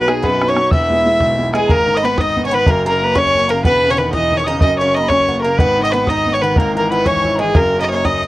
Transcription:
Already playing: B1
0.01 B4
0.07 F#3 G#3 B3 D#4 G#4 G#5, bodhran
0.22 F#2 B3 B4 B5, bodhran
0.42 F#3 B3 D#4, bodhran
0.48 C#4 C#5 C#6
0.56 F#3 B3 D#4, bodhran
0.71 E1 E2 E4 E5 E6, bodhran
0.90 G#3 B3 E4, bodhran
1.05 G#3 B3 E4
1.20 B1, bodhran
1.37 G#3 B3 E4
1.53 G#3 B3 E4 G#4 G#5, bodhran
1.68 G#1 G#2 A#3 A#4 A#5, bodhran
1.79 bodhran
1.87 D#3
1.95 D#4 D#5 D#6
2.02 B3 B4 B5
2.18 D#4 D#5 D#6, bodhran
2.27 bodhran
2.36 B3, bodhran
2.44 C#4 C#5 C#6
2.51 D#3 B3 B4 B5
2.66 F#1 F#2 A#3 A#4 A#5, bodhran
2.76 bodhran
2.85 C#3 A#3 A#5
2.89 A#4
3.01 A#3 B4
3.15 C#4 C#5 C#6, bodhran
3.25 C#4, bodhran
3.34 A#3, bodhran
3.39 C#4
3.48 C#3 A#3 A#4 A#5
3.64 E1 E2 B3 B4 B5, bodhran
3.74 bodhran
3.83 C#3
3.90 C#4 C#5 C#6
3.97 D#3 B3 B4 B5
4.13 E3 D#4 D#5 D#6, bodhran
4.22 bodhran
4.31 D#3, bodhran
4.37 C#4 C#5 C#6
4.44 C#3 D#4 D#5 D#6
4.59 F#1 F#2 D#4 D#5 D#6, bodhran
4.70 bodhran
4.78 C#3 C#4 C#5 C#6
4.94 A#3 D#4 D#5
5.02 B5
5.08 C#4 C#5 C#6, bodhran
5.20 bodhran
5.28 A#3 B3, bodhran
5.42 C#3 A#3 A#4 A#5
5.58 G#1 G#2 B3 B4 B5, bodhran
5.68 bodhran
5.78 D#3
5.83 D#4 D#5 D#6
5.91 B3 B4 B5
6.06 D#4 D#5 D#6, bodhran
6.17 bodhran
6.25 B3, bodhran
6.33 C#4 C#5 C#6
6.42 D#3 B3 B4 B5
6.56 G#1 G#2 A#3 A#4 A#5, bodhran
6.75 E3 A#3 A#4 A#5
6.90 B3 E4 B4 B5
7.06 E3 C#4 C#5 C#6, bodhran
7.15 bodhran
7.24 E4, bodhran
7.35 G#3 A#5
7.40 E3 G#4 G#5
7.55 F#1 F#2 A#3 A#4 A#5, bodhran
7.65 bodhran
7.73 C#3
7.80 D#4 D#5 D#6
7.89 A#3 C#5
8.04 C#4 D#4 D#5 D#6, bodhran
8.13 bodhran
8.22 A#3 D#4, bodhran

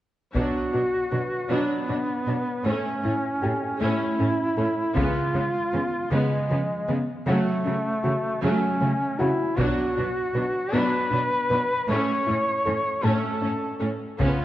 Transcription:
0.34 B2 F#3 B3 D4 F#4, taiko
0.73 B2 F#3 D4 F#4
1.11 B2 F#3 D4 B4
1.50 B2 F#3 B3 D4 C#5
1.88 B2 F#3 D4
2.27 B2 F#3 D4 B4
2.65 A2 A3 C#4
3.04 A2 A3 C#4 E4
3.42 A2 A3 C#4 G4 A4 G5
3.80 A2 A3 C#4 E4
4.19 A2 A3 C#4
4.57 A2 A3 C#4 A4
4.96 C#3 G#3 B3 F4, taiko
5.34 C#3 G#3 B3
5.73 C#3 G#3 B3
6.11 C#3 G#3 B3
6.50 C#3 F3 G#3 B3
6.88 C#3 G#3 B3
7.26 C#3 F#3 A3 F#5
7.65 C#3 F#3 A3 C#4
8.04 C#3 F#3 A3 F#4
8.42 C#3 F#3 A3 C#4
8.80 C#3 F#3 A3
9.19 C#3 F#3 A3 E4 F#4 F#5
9.58 B2 F#3 B3 D4 F#4, taiko
9.96 B2 F#3 D4 F#4
10.35 B2 F#3 D4 B4
10.73 B2 F#3 B3 D4 B4
11.11 B2 F#3 D4
11.50 B2 F#3 D4 B4
11.88 A2 A3 C#4 C#5
12.27 A2 A3 C#4 E4
12.65 A2 A3 C#4 A4
13.03 A2 A3 C#4 A4 A5
13.42 A2 A3 C#4
13.80 A2 A3 C#4 A4
14.19 C#3 B3 C#4 F4, taiko

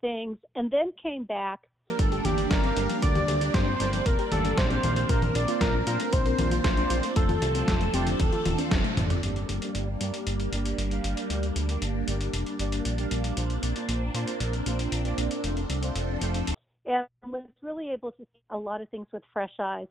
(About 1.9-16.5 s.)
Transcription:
Already playing: G3 A#3 D4 A#4
1.99 G1 G3 A4, kick, closed hi-hat
2.12 G4, closed hi-hat
2.25 G1 A#3 D4 G4 D5, closed hi-hat, high conga
2.38 D4, closed hi-hat
2.51 G1 G2 A#4, kick, snare, closed hi-hat
2.64 A#3 C4 D4 G4 F5, closed hi-hat
2.77 G1 D4, closed hi-hat
2.90 F3, closed hi-hat
3.02 D2 G3 A#3 D4 G4 D5, kick, closed hi-hat
3.15 G4, closed hi-hat, high conga
3.28 D2 G4, closed hi-hat
3.41 A#3 D4 G4 D5, closed hi-hat
3.54 G1 G2 C5, kick, snare, closed hi-hat
3.67 C4
3.80 G1 A#3 D4 G4 D5, closed hi-hat
3.93 F3, closed hi-hat
4.06 F1 G3 A#4, kick, closed hi-hat
4.19 G4, closed hi-hat
4.32 G1 A#3 D4 G4 A4 D5, closed hi-hat, high conga
4.45 D4, closed hi-hat
4.58 A#1 G2 C5, kick, snare, closed hi-hat
4.70 A#3 C4 D4 G4 F5, closed hi-hat
4.83 A#1 D4, closed hi-hat, high conga
4.96 F3, closed hi-hat
5.09 A#1 A#3 C4 D4 F4 A#4 C5, kick, closed hi-hat
5.22 A#4, closed hi-hat, high conga
5.35 A#1 A#4 D5, closed hi-hat
5.48 A#3 D4 F4 C5, closed hi-hat
5.61 A#1 A#2 A#4, kick, snare, closed hi-hat
5.74 D4
5.87 A#2 A#3 D4 F4 A#4 C5, closed hi-hat
6.00 A3, closed hi-hat
6.13 A#1 A#3 C5, kick, closed hi-hat
6.26 A#4, closed hi-hat
6.38 A#1 A#3 D4 F4 A#4 C5, closed hi-hat, high conga
6.51 F4, closed hi-hat
6.64 A#1 A#2 C5, kick, snare, closed hi-hat
6.77 A#3 D4 F4 D5, closed hi-hat
6.90 A#1 F4, closed hi-hat
7.03 A3, closed hi-hat
7.16 F1 F3 A3 D4 F4 A4 C5, kick, closed hi-hat
7.29 F4, closed hi-hat, high conga
7.42 C2 F4, closed hi-hat
7.55 A3 C4 D4 F4 C5, closed hi-hat
7.68 F1 F2, kick, snare, closed hi-hat
7.81 A3, closed hi-hat
7.94 F1 A3 C4 D4 F4 G4 C5, closed hi-hat
8.07 D3, closed hi-hat
8.20 D1 F3 A4, kick, closed hi-hat, high conga
8.33 F4, closed hi-hat
8.45 D1 F4, closed hi-hat, high conga
8.58 A3 C4 D4 F4 C5, closed hi-hat
8.71 F1 F2, kick, snare, closed hi-hat
8.84 A3, closed hi-hat, high tom
8.97 F1 A3 C4 D4 F4 D5, closed hi-hat, mid tom, high conga
9.10 D3, closed hi-hat, mid tom
9.23 G1 G3 A#3 D4 G4 D5, closed hi-hat
9.36 closed hi-hat
9.49 G1, closed hi-hat
9.62 A#3 D4 G4 D5, closed hi-hat
9.75 G1, closed hi-hat
10.01 G2 A#3 D4 G4 D5, closed hi-hat
10.14 closed hi-hat
10.27 G1, closed hi-hat
10.40 closed hi-hat
10.52 G1 A#3 D4 G4 D5, closed hi-hat
10.65 closed hi-hat
10.78 G1, closed hi-hat
10.91 A#3 D4 G4 F5, closed hi-hat
11.04 G1, closed hi-hat
11.17 closed hi-hat
11.30 D2 A#3 D4 G4 D5, closed hi-hat
11.43 closed hi-hat
11.56 D2, closed hi-hat
11.69 A#3 D4 G4 D5, closed hi-hat
11.82 G1, closed hi-hat
12.08 G1 A#3 D4 G4 D5, closed hi-hat
12.21 closed hi-hat
12.33 F1, closed hi-hat
12.46 closed hi-hat
12.59 G1 A#3 D4 G4 D5, closed hi-hat
12.72 closed hi-hat
12.85 A#1, closed hi-hat
12.98 A#3 D4 G4 F5, closed hi-hat
13.11 A#1, closed hi-hat
13.24 closed hi-hat
13.37 A#1 A#3 C4 D4 F4 C5, closed hi-hat
13.50 closed hi-hat
13.63 A#1, closed hi-hat
13.76 A#3 D4 F4 C5, closed hi-hat
13.89 A#1, closed hi-hat
14.14 A#2 A#3 D4 F4 C5, closed hi-hat
14.28 closed hi-hat
14.40 A#1, closed hi-hat
14.53 closed hi-hat
14.66 A#1 A#3 D4 F4 C5, closed hi-hat
14.79 closed hi-hat
14.92 A#1, closed hi-hat
15.05 A#3 D4 F4 D5, closed hi-hat
15.18 A#1, closed hi-hat
15.31 closed hi-hat
15.44 F1 F3 A3 D4 F4 A4 C5, closed hi-hat
15.57 closed hi-hat
15.70 C2, closed hi-hat
15.83 A3 D4 F4 C5, closed hi-hat
15.96 F1, closed hi-hat
16.21 F1 A3 D4 F4 C5, closed hi-hat
16.34 closed hi-hat
16.47 D1, closed hi-hat

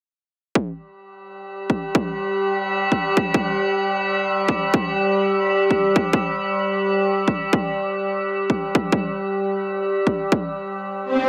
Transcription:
0.55 G3 G4, kick
1.70 kick
1.95 kick
2.92 kick
3.17 kick
3.34 kick
4.48 kick
4.74 kick
5.71 kick
5.96 kick
6.13 kick
7.28 kick
7.53 kick
8.50 kick
8.75 kick
8.92 kick
10.07 kick
10.32 kick
11.02 swell

